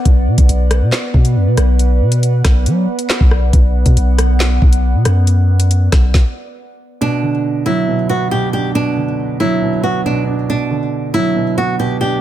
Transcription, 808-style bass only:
0.05 0.29 B1 loud
0.27 0.38 B2 loud
0.38 0.48 B1 loud
0.49 0.83 B1 loud
0.82 0.92 B2 loud
1.14 1.37 B2 loud
1.36 1.48 F#2 loud
1.47 1.57 B2 loud
1.58 2.03 B1 loud
2.01 2.42 B2 loud
2.45 2.68 B1 loud
2.66 2.87 F#3 loud
3.21 3.52 B1 loud
3.53 3.85 B1 loud
3.86 3.96 B2 loud
3.97 4.59 B1 loud
4.62 4.96 B1 loud
4.95 5.05 B2 loud
5.05 5.89 F#2 loud
5.92 6.13 B1 loud

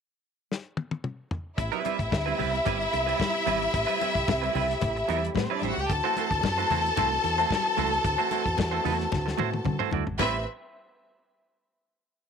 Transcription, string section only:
1.57 5.26 E4 medium
1.57 5.26 E5 loud
5.36 5.44 B3 medium
5.36 5.44 B4 medium
5.45 5.54 C4 medium
5.45 5.54 C5 medium
5.53 5.62 D4 medium
5.53 5.62 D5 medium
5.63 5.71 E4 medium
5.63 5.71 E5 medium
5.72 5.80 F#4 medium
5.72 5.80 F#5 medium
5.81 5.90 G4 medium
5.81 5.90 G5 medium
5.91 9.90 A4 medium
5.91 9.89 A5 loud
10.19 10.45 C4 medium
10.19 10.44 B4 medium
10.19 10.45 E5 loud

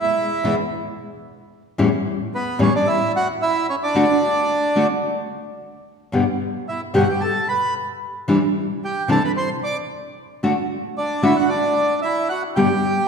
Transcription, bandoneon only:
0.00 0.55 E4 medium
0.00 0.55 E5 medium
2.35 2.59 B3 medium
2.35 2.59 B4 medium
2.62 2.73 C#4 medium
2.62 2.73 C#5 medium
2.75 2.87 D4 medium
2.75 2.88 D5 medium
2.87 3.12 E4 medium
2.87 3.12 E5 medium
3.16 3.28 F#4 medium
3.16 3.28 F#5 medium
3.42 3.67 E4 medium
3.42 3.67 E5 medium
3.70 3.75 C#4 medium
3.70 3.75 C#5 medium
3.83 4.87 D4 medium
3.83 4.87 D5 medium
6.69 6.82 E4 soft
6.69 6.81 E5 medium
6.94 7.08 F#4 soft
6.94 7.08 F#5 medium
7.08 7.22 G4 soft
7.08 7.21 G5 medium
7.21 7.48 A4 medium
7.21 7.46 A5 medium
7.48 7.74 B4 medium
7.48 7.74 B5 medium
8.84 9.08 G4 soft
8.84 9.09 G5 medium
9.11 9.22 A4 medium
9.11 9.23 A5 medium
9.25 9.30 B4 soft
9.25 9.32 B5 medium
9.37 9.49 C5 medium
9.37 9.50 C6 medium
9.64 9.76 D5 medium
9.64 9.77 D6 medium
10.98 11.22 D4 medium
10.98 11.25 D5 medium
11.24 11.36 E4 medium
11.24 11.37 E5 medium
11.37 11.50 F#4 medium
11.37 11.49 F#5 medium
11.49 12.00 D4 medium
11.49 12.00 D5 medium
12.02 12.29 E4 medium
12.02 12.28 E5 medium
12.29 12.43 F#4 medium
12.29 12.42 F#5 medium
12.56 13.08 G4 medium
12.56 13.08 G5 medium

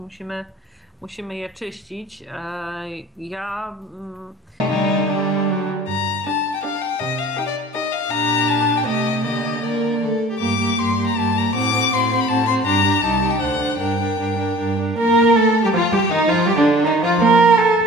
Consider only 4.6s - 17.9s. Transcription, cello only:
4.60 4.71 C3 medium
4.69 5.69 D3 medium
5.87 6.18 G2 medium
7.00 7.30 C3 medium
8.10 8.87 A#2 medium
8.85 9.25 C3 medium
9.23 10.00 D3 soft
10.01 10.09 D3 soft
10.40 10.74 G2 medium
10.79 11.12 G2 soft
11.16 11.50 G2 medium
11.54 11.87 A2 medium
11.92 12.24 A2 medium
12.28 12.61 A2 medium
12.66 12.99 G2 medium
13.03 13.36 C2 medium
13.40 13.75 D2 medium
13.79 14.14 G2 soft
14.19 14.54 G2 soft
14.59 14.94 G2 soft
14.98 15.37 A#4 medium
15.36 15.64 A4 medium
15.64 15.73 G4 medium
15.74 15.81 F4 medium
15.93 16.00 G4 medium
16.11 16.30 D#4 medium
16.28 16.49 F4 medium
16.47 16.57 G4 medium
16.57 16.65 D4 medium
16.85 17.03 D#4 medium
17.03 17.11 F4 medium
17.21 17.59 A#4 loud
17.58 17.86 A4 loud

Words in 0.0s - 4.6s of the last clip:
musimy, musimy je czyścić. E, Ja mm,